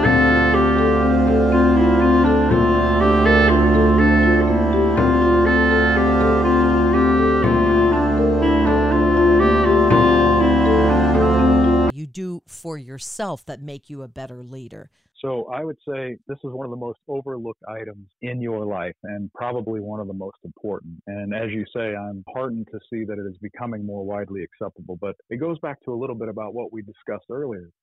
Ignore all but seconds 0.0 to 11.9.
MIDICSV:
0, 0, Header, 1, 6, 480
1, 0, Start_track
1, 0, Key_signature, -1, "minor"
1, 0, Tempo, 493421
1, 44, Time_signature, 5, 2, 24, 8
1, 11578, End_track
2, 0, Start_track
2, 0, Title_t, "Clarinet"
2, 0, Program_c, 0, 71
2, 41, Note_on_c, 0, 69, 119
2, 525, Note_on_c, 0, 67, 100
2, 540, Note_off_c, 0, 69, 0
2, 1220, Note_off_c, 0, 67, 0
2, 1471, Note_on_c, 0, 65, 94
2, 1713, Note_on_c, 0, 64, 89
2, 1728, Note_off_c, 0, 65, 0
2, 1942, Note_on_c, 0, 65, 98
2, 1957, Note_off_c, 0, 64, 0
2, 2180, Note_on_c, 0, 62, 93
2, 2194, Note_off_c, 0, 65, 0
2, 2436, Note_on_c, 0, 65, 113
2, 2450, Note_off_c, 0, 62, 0
2, 2926, Note_on_c, 0, 67, 97
2, 2940, Note_off_c, 0, 65, 0
2, 3166, Note_on_c, 0, 69, 106
2, 3181, Note_off_c, 0, 67, 0
2, 3393, Note_on_c, 0, 65, 91
2, 3408, Note_off_c, 0, 69, 0
2, 3875, Note_on_c, 0, 69, 106
2, 3890, Note_off_c, 0, 65, 0
2, 4291, Note_on_c, 0, 65, 60
2, 4306, Note_off_c, 0, 69, 0
2, 4361, Note_on_c, 0, 64, 87
2, 4375, Note_off_c, 0, 65, 0
2, 4827, Note_on_c, 0, 65, 103
2, 4841, Note_off_c, 0, 64, 0
2, 5308, Note_on_c, 0, 69, 101
2, 5322, Note_off_c, 0, 65, 0
2, 5804, Note_on_c, 0, 67, 85
2, 5818, Note_off_c, 0, 69, 0
2, 6261, Note_off_c, 0, 67, 0
2, 6267, Note_on_c, 0, 65, 92
2, 6745, Note_on_c, 0, 67, 100
2, 6760, Note_off_c, 0, 65, 0
2, 7230, Note_on_c, 0, 65, 107
2, 7245, Note_off_c, 0, 67, 0
2, 7705, Note_on_c, 0, 62, 85
2, 7720, Note_off_c, 0, 65, 0
2, 7953, Note_off_c, 0, 62, 0
2, 8187, Note_on_c, 0, 64, 97
2, 8422, Note_on_c, 0, 62, 92
2, 8437, Note_off_c, 0, 64, 0
2, 8675, Note_on_c, 0, 65, 96
2, 8690, Note_off_c, 0, 62, 0
2, 9143, Note_on_c, 0, 67, 109
2, 9157, Note_off_c, 0, 65, 0
2, 9387, Note_on_c, 0, 65, 98
2, 9401, Note_off_c, 0, 67, 0
2, 9627, Note_off_c, 0, 65, 0
2, 9632, Note_on_c, 0, 65, 117
2, 10116, Note_on_c, 0, 64, 98
2, 10130, Note_off_c, 0, 65, 0
2, 10596, Note_on_c, 0, 62, 93
2, 10611, Note_off_c, 0, 64, 0
2, 10820, Note_off_c, 0, 62, 0
2, 10826, Note_on_c, 0, 60, 90
2, 11570, Note_off_c, 0, 60, 0
2, 11578, End_track
3, 0, Start_track
3, 0, Title_t, "Marimba"
3, 0, Program_c, 1, 12
3, 45, Note_on_c, 1, 60, 88
3, 211, Note_off_c, 1, 60, 0
3, 284, Note_on_c, 1, 65, 64
3, 450, Note_off_c, 1, 65, 0
3, 528, Note_on_c, 1, 60, 69
3, 693, Note_off_c, 1, 60, 0
3, 765, Note_on_c, 1, 69, 86
3, 931, Note_off_c, 1, 69, 0
3, 1002, Note_on_c, 1, 60, 74
3, 1169, Note_off_c, 1, 60, 0
3, 1249, Note_on_c, 1, 69, 82
3, 1413, Note_off_c, 1, 69, 0
3, 1482, Note_on_c, 1, 60, 90
3, 1649, Note_off_c, 1, 60, 0
3, 1725, Note_on_c, 1, 65, 83
3, 1891, Note_off_c, 1, 65, 0
3, 1966, Note_on_c, 1, 60, 87
3, 2131, Note_off_c, 1, 60, 0
3, 2201, Note_on_c, 1, 69, 80
3, 2368, Note_off_c, 1, 69, 0
3, 2450, Note_on_c, 1, 58, 85
3, 2613, Note_off_c, 1, 58, 0
3, 2686, Note_on_c, 1, 65, 65
3, 2851, Note_off_c, 1, 65, 0
3, 2925, Note_on_c, 1, 62, 67
3, 3090, Note_off_c, 1, 62, 0
3, 3158, Note_on_c, 1, 70, 74
3, 3326, Note_off_c, 1, 70, 0
3, 3402, Note_on_c, 1, 62, 75
3, 3568, Note_off_c, 1, 62, 0
3, 3646, Note_on_c, 1, 69, 80
3, 3811, Note_off_c, 1, 69, 0
3, 3878, Note_on_c, 1, 62, 87
3, 4046, Note_off_c, 1, 62, 0
3, 4117, Note_on_c, 1, 65, 83
3, 4285, Note_off_c, 1, 65, 0
3, 4354, Note_on_c, 1, 58, 81
3, 4523, Note_off_c, 1, 58, 0
3, 4601, Note_on_c, 1, 67, 83
3, 4768, Note_off_c, 1, 67, 0
3, 4838, Note_on_c, 1, 60, 87
3, 5005, Note_off_c, 1, 60, 0
3, 5077, Note_on_c, 1, 65, 79
3, 5245, Note_off_c, 1, 65, 0
3, 5318, Note_on_c, 1, 60, 67
3, 5485, Note_off_c, 1, 60, 0
3, 5556, Note_on_c, 1, 69, 85
3, 5724, Note_off_c, 1, 69, 0
3, 5794, Note_on_c, 1, 60, 69
3, 5963, Note_off_c, 1, 60, 0
3, 6036, Note_on_c, 1, 69, 78
3, 6205, Note_off_c, 1, 69, 0
3, 6276, Note_on_c, 1, 60, 86
3, 6444, Note_off_c, 1, 60, 0
3, 6513, Note_on_c, 1, 65, 75
3, 6683, Note_off_c, 1, 65, 0
3, 6752, Note_on_c, 1, 60, 75
3, 6921, Note_off_c, 1, 60, 0
3, 6987, Note_on_c, 1, 69, 76
3, 7158, Note_off_c, 1, 69, 0
3, 7237, Note_on_c, 1, 58, 81
3, 7405, Note_off_c, 1, 58, 0
3, 7479, Note_on_c, 1, 65, 71
3, 7646, Note_off_c, 1, 65, 0
3, 7717, Note_on_c, 1, 62, 86
3, 7885, Note_off_c, 1, 62, 0
3, 7954, Note_on_c, 1, 70, 79
3, 8123, Note_off_c, 1, 70, 0
3, 8197, Note_on_c, 1, 62, 78
3, 8365, Note_off_c, 1, 62, 0
3, 8433, Note_on_c, 1, 69, 78
3, 8602, Note_off_c, 1, 69, 0
3, 8678, Note_on_c, 1, 62, 81
3, 8845, Note_off_c, 1, 62, 0
3, 8921, Note_on_c, 1, 65, 90
3, 9087, Note_off_c, 1, 65, 0
3, 9158, Note_on_c, 1, 58, 84
3, 9326, Note_off_c, 1, 58, 0
3, 9399, Note_on_c, 1, 67, 85
3, 9566, Note_off_c, 1, 67, 0
3, 9635, Note_on_c, 1, 60, 87
3, 9803, Note_off_c, 1, 60, 0
3, 9877, Note_on_c, 1, 65, 67
3, 10045, Note_off_c, 1, 65, 0
3, 10120, Note_on_c, 1, 60, 80
3, 10287, Note_off_c, 1, 60, 0
3, 10366, Note_on_c, 1, 69, 89
3, 10531, Note_off_c, 1, 69, 0
3, 10604, Note_on_c, 1, 60, 75
3, 10769, Note_off_c, 1, 60, 0
3, 10846, Note_on_c, 1, 69, 88
3, 11011, Note_off_c, 1, 69, 0
3, 11081, Note_on_c, 1, 60, 91
3, 11248, Note_off_c, 1, 60, 0
3, 11326, Note_on_c, 1, 65, 83
3, 11491, Note_off_c, 1, 65, 0
3, 11578, End_track
4, 0, Start_track
4, 0, Title_t, "Harmonium"
4, 0, Program_c, 2, 20
4, 0, Note_on_c, 2, 50, 82
4, 0, Note_on_c, 2, 60, 87
4, 43, Note_on_c, 2, 65, 89
4, 2402, Note_off_c, 2, 50, 0
4, 2417, Note_off_c, 2, 65, 0
4, 2436, Note_on_c, 2, 57, 70
4, 2442, Note_on_c, 2, 50, 78
4, 4814, Note_off_c, 2, 57, 0
4, 4836, Note_on_c, 2, 65, 84
4, 7214, Note_off_c, 2, 65, 0
4, 7228, Note_on_c, 2, 57, 78
4, 9610, Note_off_c, 2, 57, 0
4, 9635, Note_on_c, 2, 53, 97
4, 11578, Note_off_c, 2, 50, 0
4, 11578, Note_off_c, 2, 53, 0
4, 11578, Note_off_c, 2, 60, 0
4, 11578, End_track
5, 0, Start_track
5, 0, Title_t, "Double bass"
5, 0, Program_c, 3, 43
5, 47, Note_on_c, 3, 38, 85
5, 2451, Note_off_c, 3, 38, 0
5, 2451, Note_on_c, 3, 38, 101
5, 4833, Note_off_c, 3, 38, 0
5, 4833, Note_on_c, 3, 38, 82
5, 7236, Note_off_c, 3, 38, 0
5, 7236, Note_on_c, 3, 38, 84
5, 9637, Note_off_c, 3, 38, 0
5, 9637, Note_on_c, 3, 38, 93
5, 11578, Note_off_c, 3, 38, 0
5, 11578, End_track
6, 0, Start_track
6, 0, Title_t, "Frame drum"
6, 47, Note_on_c, 9, 64, 60
6, 145, Note_off_c, 9, 64, 0
6, 1237, Note_on_c, 9, 64, 47
6, 1334, Note_off_c, 9, 64, 0
6, 2201, Note_on_c, 9, 64, 21
6, 2298, Note_off_c, 9, 64, 0
6, 2440, Note_on_c, 9, 64, 63
6, 2538, Note_off_c, 9, 64, 0
6, 3163, Note_on_c, 9, 64, 18
6, 3261, Note_off_c, 9, 64, 0
6, 3638, Note_on_c, 9, 64, 49
6, 3735, Note_off_c, 9, 64, 0
6, 4120, Note_on_c, 9, 64, 21
6, 4217, Note_off_c, 9, 64, 0
6, 4360, Note_on_c, 9, 64, 22
6, 4458, Note_off_c, 9, 64, 0
6, 4838, Note_on_c, 9, 64, 64
6, 4936, Note_off_c, 9, 64, 0
6, 6041, Note_on_c, 9, 64, 55
6, 6139, Note_off_c, 9, 64, 0
6, 6513, Note_on_c, 9, 64, 21
6, 6611, Note_off_c, 9, 64, 0
6, 6988, Note_on_c, 9, 64, 21
6, 7085, Note_off_c, 9, 64, 0
6, 7234, Note_on_c, 9, 64, 62
6, 7331, Note_off_c, 9, 64, 0
6, 8436, Note_on_c, 9, 64, 56
6, 8533, Note_off_c, 9, 64, 0
6, 8917, Note_on_c, 9, 64, 23
6, 9014, Note_off_c, 9, 64, 0
6, 9398, Note_on_c, 9, 64, 23
6, 9495, Note_off_c, 9, 64, 0
6, 9636, Note_on_c, 9, 64, 77
6, 9733, Note_off_c, 9, 64, 0
6, 10841, Note_on_c, 9, 64, 52
6, 10938, Note_off_c, 9, 64, 0
6, 11319, Note_on_c, 9, 64, 26
6, 11417, Note_off_c, 9, 64, 0
6, 11578, End_track
0, 0, End_of_file